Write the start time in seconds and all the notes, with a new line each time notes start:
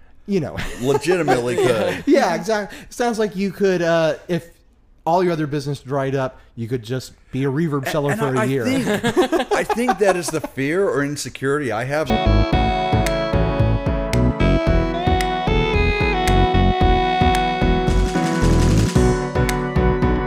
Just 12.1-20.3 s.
Already playing: C#3 E3 A3 C#4 F#4 A4 C#5 E5 C#6
12.26 G#1 E4 B5
12.52 A1 C#3 E3 A3 E4 F#4, kick
12.93 A2 C#3 E3 A3 E4, kick
13.06 E4, finger snap
13.33 A1 C#3 E3 A3 C#4 F#4, kick
13.59 A1, kick
13.86 C#3 E3 A3 E4, kick
14.13 B1, finger snap
14.40 F#1 E4
14.66 E1 E3 F#3 B3 F#4 B4, kick
14.94 F#4
15.07 E2 E3 F#3 B3 F#4, kick
15.21 finger snap
15.47 E1 E3 F#3 B3 G#4 A4, kick
15.74 E1 G#4, kick
16.00 E3 F#3 B3 A4, kick
16.14 F#4
16.27 F#1, finger snap
16.54 F#1 F#4
16.81 E1 E3 F#3 B3 F#4 F#5, kick
17.21 E2 E3 F#3 B3 F#4, kick
17.35 finger snap
17.61 E1 E3 F#3 B3 F#4, kick
17.88 F#1, kick, snare
17.97 snare
18.06 snare
18.15 E3 F#3 B3 F#4, snare
18.24 snare
18.33 snare
18.42 E1, snare
18.51 snare
18.60 snare
18.68 A1, snare
18.77 snare
18.86 snare
18.95 B1 D3 F#3 B3 F#4 B4 D5 B5, kick, crash
19.22 B4
19.35 B2 D3 F#3 B3 F#4 D5, kick
19.49 F#5, finger snap
19.75 B1 D3 F#3 B3 F#4, kick
20.02 B1 D3 F#3 B3 F#4, kick
20.16 D4